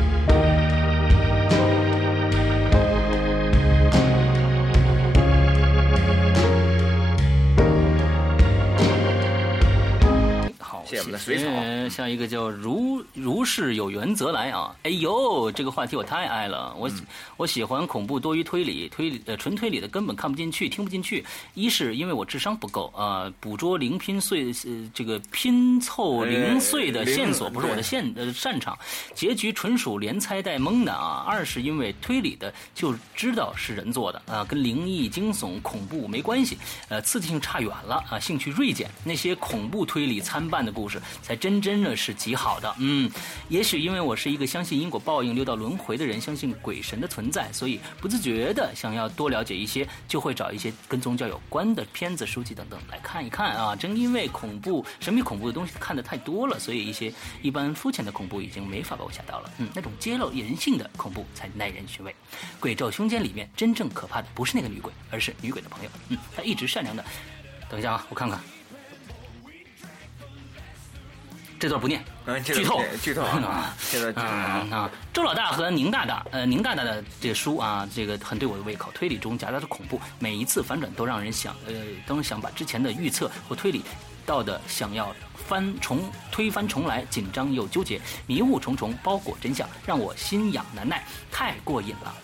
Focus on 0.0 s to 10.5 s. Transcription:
0.00 0.26 D2 medium
0.00 0.26 A#2 medium
0.00 0.12 G#3 medium
0.00 0.12 C4 medium
0.00 0.12 D4 medium
0.00 0.12 F4 medium
0.00 0.25 F4 medium
0.00 0.25 G#4 medium
0.00 0.16 A#4 medium
0.28 1.07 D#2 loud
0.28 2.68 D#3 soft
0.28 1.47 D#3 medium
0.28 2.69 G3 soft
0.28 2.69 A#3 medium
0.28 1.33 D#4 medium
0.28 0.36 F#4 medium
0.28 1.47 G4 medium
0.28 1.33 A#4 medium
0.28 1.48 A#4 medium
0.28 1.55 D#5 medium
0.28 kick loud
0.28 ride medium
0.35 1.36 G4 medium
0.70 ride soft
1.10 2.28 G2 medium
1.10 kick loud
1.10 ride medium
1.49 2.68 D#4 medium
1.49 2.55 D#4 medium
1.49 2.68 G4 medium
1.49 2.55 G4 medium
1.49 2.61 A#4 medium
1.49 1.58 B4 medium
1.49 snare loud
1.49 clap medium
1.49 ride medium
1.59 2.59 C5 medium
1.93 ride soft
2.31 2.69 G1 medium
2.31 ride medium
2.66 3.89 D#3 soft
2.66 3.89 G#3 soft
2.66 3.89 C4 medium
2.66 3.89 D#4 medium
2.66 2.73 B4 medium
2.71 3.49 G#1 loud
2.71 3.91 G#2 medium
2.71 3.76 D#4 medium
2.71 3.90 G#4 medium
2.71 3.77 G#4 medium
2.71 3.97 C5 medium
2.71 3.77 C5 medium
2.71 kick loud
2.71 ride medium
3.13 ride soft
3.53 3.91 C#2 loud
3.53 kick loud
3.53 ride medium
3.92 4.70 C2 medium
3.92 5.12 C3 medium
3.92 5.11 F#3 medium
3.92 4.97 G#3 medium
3.92 5.12 A#3 medium
3.92 4.98 C4 medium
3.92 5.13 C4 medium
3.92 4.98 D#4 medium
3.92 4.98 F#4 medium
3.92 5.12 F#4 medium
3.92 5.12 G#4 medium
3.92 4.98 C5 medium
3.92 snare loud
3.92 clap loud
3.92 ride medium
3.96 4.37 D#5 medium
4.35 4.48 F5 medium
4.35 ride soft
4.48 4.57 D#5 medium
4.57 4.66 C#5 medium
4.67 4.76 D#5 medium
4.74 5.12 C2 medium
4.74 kick loud
4.74 ride medium
5.14 5.92 C#2 loud
5.14 6.33 C#3 medium
5.14 6.34 F3 medium
5.14 6.34 G#3 soft
5.14 6.19 C#4 medium
5.14 6.34 C#4 medium
5.14 6.19 F4 medium
5.14 6.20 G#4 medium
5.14 7.16 G#4 medium
5.14 7.15 C#5 medium
5.14 7.15 F5 medium
5.14 kick loud
5.14 ride medium
5.55 ride soft
5.96 7.14 F2 medium
5.96 ride medium
6.36 7.40 C#4 medium
6.36 7.40 F4 medium
6.36 6.44 G#4 medium
6.36 snare loud
6.36 clap loud
6.36 ride medium
6.44 7.44 A#4 medium
6.79 ride soft
7.17 7.55 C#2 medium
7.17 ride medium
7.57 8.36 D#2 loud
7.57 8.76 D#3 medium
7.57 9.97 F3 medium
7.57 8.62 G3 medium
7.57 8.62 A#3 medium
7.57 9.97 A#3 soft
7.57 8.62 C#4 medium
7.57 9.97 C#4 medium
7.57 8.62 D#4 medium
7.57 8.62 A#4 loud
7.57 kick loud
7.57 ride medium
7.96 8.15 G#4 medium
7.96 ride soft
8.38 9.57 G2 medium
8.38 8.56 A#4 medium
8.38 kick loud
8.38 ride medium
8.77 9.83 G3 medium
8.77 9.83 A#3 medium
8.77 9.83 C#4 medium
8.77 9.83 D#4 medium
8.77 9.97 G4 medium
8.77 9.84 A#4 medium
8.77 9.62 C5 loud
8.77 clap medium
8.81 snare loud
8.81 ride medium
9.22 ride soft
9.59 9.98 G1 medium
9.59 10.02 A#4 medium
9.59 kick medium
9.59 ride medium
10.00 10.48 G#1 loud
10.00 10.48 G#2 medium
10.00 10.48 D#3 soft
10.00 10.48 G#3 soft
10.00 10.08 B3 medium
10.00 10.48 C4 medium
10.00 10.48 D#4 medium
10.00 10.48 G#4 medium
10.00 kick loud
10.00 ride medium
10.08 10.48 C4 medium
10.42 ride soft

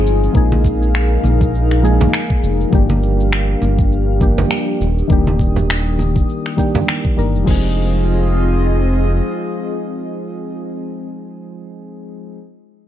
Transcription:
0.00 0.29 G1 loud
0.00 0.33 F3 medium
0.00 0.34 G#3 medium
0.00 0.32 C4 medium
0.00 0.36 C4 medium
0.00 0.36 D#4 medium
0.00 0.32 F4 medium
0.00 0.37 G#4 medium
0.00 2.68 G#4 medium
0.00 0.32 D#5 medium
0.07 shaker medium
0.23 shaker soft
0.33 1.18 A#1 loud
0.33 1.79 F3 medium
0.33 1.80 G#3 medium
0.33 1.80 A#3 medium
0.33 2.70 D#4 medium
0.33 1.81 D#4 medium
0.33 7.44 A#4 medium
0.33 2.71 F5 medium
0.33 kick loud
0.33 shaker soft
0.37 1.81 G#4 medium
0.52 high conga medium
0.65 kick medium
0.65 shaker medium
0.83 shaker soft
0.95 finger snap medium
0.95 shaker soft
1.24 2.07 A#1 medium
1.24 high conga medium
1.24 shaker medium
1.41 kick loud
1.41 shaker soft
1.55 shaker soft
1.71 finger snap soft
1.83 1.95 F3 medium
1.83 1.96 G#3 medium
1.83 1.96 A#3 medium
1.83 1.96 D#4 medium
1.83 1.97 G#4 medium
1.83 shaker medium
2.01 high conga medium
2.01 low conga medium
2.01 shaker soft
2.13 finger snap loud
2.13 shaker soft
2.30 kick loud
2.43 2.65 F1 medium
2.43 shaker medium
2.61 shaker soft
2.70 3.56 G1 loud
2.70 4.17 F3 medium
2.70 4.17 G3 medium
2.70 4.18 A#3 medium
2.70 7.44 D4 medium
2.70 4.18 D4 medium
2.70 7.44 G4 medium
2.70 4.78 F5 medium
2.70 kick loud
2.70 shaker soft
2.75 4.19 G4 medium
2.90 high conga medium
3.03 shaker medium
3.21 shaker soft
3.33 finger snap medium
3.33 shaker soft
3.62 4.45 G1 loud
3.62 high conga medium
3.62 shaker medium
3.79 kick loud
3.79 shaker soft
3.92 shaker soft
4.20 4.33 F3 medium
4.20 4.33 G3 medium
4.20 4.34 A#3 medium
4.20 4.34 D4 medium
4.20 4.34 G4 medium
4.20 kick medium
4.20 shaker medium
4.38 high conga medium
4.38 low conga medium
4.38 shaker soft
4.51 finger snap medium
4.51 shaker soft
4.80 5.03 D#1 medium
4.80 7.45 D#6 medium
4.80 shaker medium
4.99 shaker soft
5.08 6.23 D#1 medium
5.08 6.54 D#3 medium
5.08 6.55 G3 medium
5.08 6.55 A#3 medium
5.08 6.56 D4 medium
5.08 kick loud
5.08 shaker soft
5.12 6.56 G4 medium
5.27 high conga medium
5.39 kick medium
5.39 shaker medium
5.56 low conga medium
5.56 shaker soft
5.70 finger snap medium
5.70 shaker soft
5.99 high conga medium
5.99 shaker medium
6.16 kick medium
6.16 shaker soft
6.30 shaker soft
6.46 finger snap soft
6.57 7.14 D#3 medium
6.57 7.14 G3 medium
6.57 7.14 A#3 medium
6.57 7.15 D4 medium
6.57 7.15 G4 medium
6.57 kick soft
6.57 shaker medium
6.75 high conga medium
6.75 low conga medium
6.75 shaker soft
6.88 finger snap medium
6.88 shaker soft
7.05 kick medium
7.17 7.37 G1 medium
7.17 7.44 D#3 medium
7.17 7.44 G3 medium
7.17 7.44 A#3 medium
7.17 7.44 D4 medium
7.17 7.45 A#4 medium
7.17 shaker medium
7.35 7.44 F1 medium
7.35 shaker soft
7.44 9.22 F1 medium
7.44 10.61 F3 medium
7.44 10.63 G#3 medium
7.44 10.61 C4 medium
7.44 10.64 C4 medium
7.44 10.61 F4 medium
7.44 10.61 G#4 medium
7.44 10.61 D#5 medium
7.44 kick medium
7.44 crash medium
7.49 10.66 D#4 medium
7.49 10.68 G#4 medium

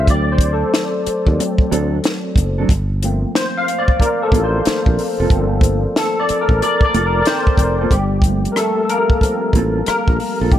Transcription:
0.00 0.10 C5 medium
0.00 0.10 F5 medium
0.07 0.63 D2 medium
0.07 0.56 F#3 medium
0.07 0.56 A3 soft
0.07 0.56 C4 medium
0.07 0.32 D5 loud
0.07 kick loud
0.07 closed hi-hat medium
0.32 0.51 C5 medium
0.38 kick medium
0.38 closed hi-hat medium
0.53 1.14 A4 medium
0.74 snare loud
0.74 closed hi-hat medium
1.07 muted fretless electric bass stroke soft
1.07 closed hi-hat medium
1.27 1.37 D#2 medium
1.27 kick medium
1.39 1.68 F#3 soft
1.39 1.68 A3 soft
1.39 1.69 C4 medium
1.39 muted clean electric guitar stroke soft
1.39 closed hi-hat medium
1.58 muted fretless electric bass stroke soft
1.58 kick medium
1.71 1.99 D2 medium
1.71 1.94 F#3 medium
1.71 1.94 C4 medium
1.71 1.94 D4 medium
1.71 1.95 A4 medium
1.71 closed hi-hat medium
2.04 snare loud
2.04 closed hi-hat medium
2.36 2.64 F#1 medium
2.36 kick loud
2.36 closed hi-hat medium
2.58 2.69 F#3 medium
2.58 2.69 C4 medium
2.58 2.69 D4 medium
2.58 2.68 A4 medium
2.69 3.24 G1 medium
2.69 kick loud
2.69 closed hi-hat medium
3.03 3.49 F3 medium
3.03 3.49 A3 soft
3.03 3.50 A#3 medium
3.03 3.50 C4 medium
3.03 closed hi-hat medium
3.35 3.58 C5 medium
3.35 snare loud
3.35 closed hi-hat medium
3.57 3.77 F5 loud
3.68 closed hi-hat medium
3.79 3.88 D5 loud
3.88 kick medium
4.00 4.23 A#4 medium
4.00 muted clean electric guitar stroke soft
4.00 kick medium
4.00 closed hi-hat medium
4.22 4.44 A4 medium
4.32 4.60 A1 medium
4.32 4.62 F3 soft
4.32 4.62 A3 soft
4.32 4.55 A#3 medium
4.32 4.62 A#3 soft
4.32 4.56 C4 medium
4.32 4.63 C4 soft
4.32 4.56 F4 medium
4.32 4.56 A4 loud
4.32 kick medium
4.32 closed hi-hat medium
4.44 5.05 C5 medium
4.65 muted fretless electric bass stroke soft
4.65 snare medium
4.65 closed hi-hat medium
4.86 4.96 A#1 medium
4.86 kick medium
4.99 open hi-hat soft
5.20 5.29 F1 medium
5.20 5.30 A#3 soft
5.20 5.30 C4 medium
5.20 5.30 F4 medium
5.20 5.29 A4 medium
5.30 5.85 G1 loud
5.30 7.87 F3 medium
5.30 7.88 A#3 medium
5.30 7.28 C4 medium
5.30 5.97 A4 medium
5.30 kick loud
5.30 closed hi-hat medium
5.61 kick loud
5.61 closed hi-hat medium
5.96 6.17 A4 medium
5.96 snare loud
5.96 closed hi-hat medium
6.20 6.41 D5 loud
6.29 muted fretless electric bass stroke medium
6.29 closed hi-hat medium
6.41 6.62 A#4 medium
6.49 6.59 A1 medium
6.49 kick medium
6.61 6.83 D5 loud
6.61 muted clean electric guitar stroke soft
6.61 closed hi-hat medium
6.81 7.06 D5 loud
6.81 muted fretless electric bass stroke soft
6.81 kick medium
6.94 7.21 F1 medium
6.94 7.16 A#3 medium
6.94 7.17 C4 loud
6.94 7.17 F4 loud
6.94 7.17 A4 loud
6.94 closed hi-hat medium
7.06 7.66 A#4 medium
7.21 7.26 D5 medium
7.25 7.89 C4 medium
7.25 7.93 C5 loud
7.25 snare loud
7.25 closed hi-hat medium
7.47 kick medium
7.58 7.85 F1 medium
7.58 kick loud
7.58 closed hi-hat medium
7.81 7.91 A#3 medium
7.81 7.91 C4 medium
7.81 7.91 F4 medium
7.81 7.90 A4 medium
7.91 8.46 G1 medium
7.91 8.49 G3 medium
7.91 8.53 G4 medium
7.91 kick medium
7.91 closed hi-hat medium
8.22 8.71 F3 soft
8.22 8.57 A3 soft
8.22 kick medium
8.22 closed hi-hat medium
8.26 8.72 A#3 soft
8.26 8.72 C4 medium
8.45 closed hi-hat soft
8.52 8.57 A#4 medium
8.56 8.83 A3 medium
8.56 8.83 A4 medium
8.56 cross-stick medium
8.56 closed hi-hat medium
8.84 8.89 A4 medium
8.89 9.23 A#3 medium
8.89 9.86 A#4 medium
8.89 closed hi-hat medium
9.10 kick medium
9.21 9.52 F3 soft
9.21 9.52 A#3 soft
9.21 9.52 C4 soft
9.21 9.52 A4 soft
9.21 muted clean electric guitar stroke soft
9.21 kick medium
9.21 closed hi-hat medium
9.53 9.81 A1 medium
9.53 9.77 A#3 medium
9.53 9.78 C4 medium
9.53 kick medium
9.53 closed hi-hat medium
9.57 9.78 F4 medium
9.57 9.78 A4 medium
9.86 10.49 A#3 medium
9.86 10.54 A#4 medium
9.86 muted fretless electric bass stroke soft
9.86 cross-stick medium
9.86 closed hi-hat medium
10.08 10.18 A#1 medium
10.08 kick medium
10.20 open hi-hat soft
10.41 10.52 A#1 medium
10.41 10.52 A#3 soft
10.41 10.52 C4 soft
10.41 10.52 F4 soft
10.41 10.51 A4 medium
10.52 10.58 C2 medium
10.52 10.58 D#3 medium
10.52 10.58 G3 medium
10.52 10.58 A#3 soft
10.52 10.58 D4 medium
10.52 10.58 G4 medium
10.52 kick medium
10.52 closed hi-hat medium

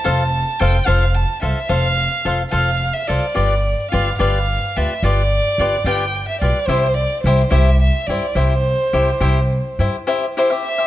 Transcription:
0.00 0.61 A5 medium
0.04 0.42 F1 medium
0.04 0.22 F4 medium
0.04 0.23 A4 medium
0.04 0.23 C5 medium
0.04 0.23 F5 medium
0.59 0.78 F1 medium
0.59 0.76 F4 medium
0.59 0.76 A4 medium
0.59 0.76 C5 medium
0.59 0.77 F5 medium
0.59 0.87 G5 medium
0.86 1.23 F1 medium
0.86 1.04 F4 medium
0.86 1.04 A4 medium
0.86 1.05 C5 medium
0.86 1.16 F5 medium
0.86 1.04 F5 medium
1.15 1.42 A5 medium
1.41 1.51 C2 medium
1.41 1.58 F4 medium
1.41 1.58 A4 medium
1.41 1.59 C5 medium
1.41 1.70 E5 medium
1.41 1.59 F5 medium
1.69 2.06 F1 medium
1.69 1.87 F4 medium
1.69 1.87 A4 medium
1.69 1.87 C5 medium
1.69 2.32 F5 medium
1.69 1.87 F5 medium
2.25 2.43 F1 medium
2.25 2.41 F4 medium
2.25 2.41 A4 medium
2.25 2.42 C5 medium
2.25 2.42 F5 medium
2.51 2.89 F1 medium
2.51 2.70 F4 medium
2.51 2.70 A4 medium
2.51 2.70 C5 medium
2.51 2.95 F5 medium
2.51 2.70 F5 medium
2.94 3.09 E5 medium
3.08 3.18 C2 medium
3.08 3.25 F4 soft
3.08 3.25 A4 soft
3.08 3.25 C5 medium
3.08 3.91 D5 medium
3.08 3.25 F5 medium
3.35 3.74 G1 medium
3.35 3.53 F4 medium
3.35 3.54 G4 medium
3.35 3.54 B4 medium
3.35 3.54 D5 medium
3.91 4.11 G1 medium
3.91 4.09 F4 medium
3.91 4.09 G4 medium
3.91 4.09 B4 medium
3.91 4.10 D5 medium
3.91 4.17 F5 medium
4.19 4.57 G1 medium
4.19 4.37 F4 medium
4.19 4.37 G4 medium
4.19 4.38 B4 medium
4.19 4.38 D5 medium
4.19 4.78 F5 medium
4.76 4.85 D2 medium
4.76 4.92 F4 medium
4.76 4.92 G4 soft
4.76 4.93 B4 medium
4.76 4.93 D5 medium
4.76 5.05 E5 medium
5.03 5.39 G1 medium
5.03 5.21 F4 medium
5.03 5.22 G4 medium
5.03 5.22 B4 medium
5.03 5.88 D5 medium
5.03 5.22 D5 medium
5.58 5.76 G1 medium
5.58 5.75 F4 medium
5.58 5.76 G4 medium
5.58 5.76 B4 medium
5.58 5.76 D5 medium
5.84 6.21 G1 medium
5.84 6.04 F4 medium
5.84 6.04 G4 medium
5.84 6.04 B4 medium
5.84 6.04 D5 medium
5.84 6.28 G5 medium
6.28 6.40 E5 medium
6.41 6.50 B1 medium
6.41 6.58 F4 medium
6.41 6.58 G4 soft
6.41 6.58 B4 soft
6.41 6.68 D5 medium
6.41 6.59 D5 medium
6.67 7.05 C2 medium
6.67 6.86 E4 medium
6.67 6.87 G4 medium
6.67 6.96 C5 loud
6.67 6.87 C5 medium
6.67 6.87 E5 medium
6.97 7.22 D5 medium
7.23 7.42 C2 medium
7.23 7.41 E4 medium
7.23 7.42 G4 medium
7.23 7.52 C5 medium
7.23 7.42 C5 medium
7.23 7.42 E5 medium
7.51 7.88 C2 loud
7.51 7.69 E4 medium
7.51 7.69 G4 medium
7.51 7.70 C5 medium
7.51 7.81 E5 medium
7.51 7.70 E5 medium
7.81 8.09 E5 medium
8.07 8.17 G2 medium
8.07 8.25 E4 medium
8.07 8.25 G4 medium
8.07 8.26 C5 medium
8.07 8.37 D5 medium
8.07 8.25 E5 medium
8.35 8.73 C2 medium
8.35 8.53 E4 medium
8.35 8.54 G4 medium
8.35 9.79 C5 medium
8.35 8.54 C5 medium
8.35 8.54 E5 medium
8.93 9.11 C2 medium
8.93 9.09 E4 medium
8.93 9.10 G4 medium
8.93 9.10 C5 medium
8.93 9.10 E5 medium
9.20 9.58 C2 medium
9.20 9.39 E4 medium
9.20 9.39 G4 medium
9.20 9.39 C5 loud
9.20 9.39 E5 medium
9.79 9.88 G2 medium
9.79 9.95 E4 medium
9.79 9.96 G4 soft
9.79 9.96 C5 medium
9.79 9.96 E5 medium
10.07 10.25 E4 medium
10.07 10.25 G4 medium
10.07 10.25 C5 medium
10.07 10.26 E5 medium
10.37 10.50 E4 medium
10.37 10.51 G4 medium
10.37 10.50 C5 medium
10.37 10.49 E5 medium
10.50 10.68 G4 soft
10.50 10.67 C5 soft
10.50 10.67 E5 soft
10.65 10.87 E5 medium
10.78 10.87 G4 soft
10.78 10.87 C5 soft
10.78 10.87 E5 medium

